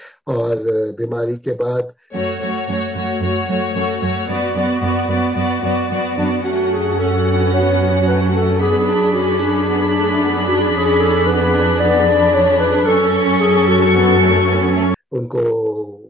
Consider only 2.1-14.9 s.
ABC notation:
X:1
M:4/4
L:1/8
Q:1/4=112
K:F#m
V:1 name="Violin section"
c c c c c c c c | d d d d d d d d | f8 | b8- |
b8 | c'8 |]
V:2 name="Clarinet"
z8 | z6 z D | F G A2 c2 B A | G2 F D4 F |
_A =A _c2 d2 ^c _c | A z G F4 z |]
V:3 name="Violin section"
F F F F F F F F | F F F F F F F F | A,2 C B,3 A,2 | B, D C2 B, A, B, D |
C2 _C D C D3 | C4 B, A, B, A, |]
V:4 name="Viola section"
A, A, A, A, A, A, A, A, | B, B, B, B, B, B, B, B, | [CF]8 | [DG]8- |
[DG]8 | [CA]8 |]
V:5 name="Cello section" clef=bass
F,, F,, F,, F,, F,, F,, F,, F,, | F,, F,, F,, F,, F,, F,, F,, F,, | F,,8- | F,,8 |
=F,,8 | F,,8 |]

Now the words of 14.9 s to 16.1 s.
उनको,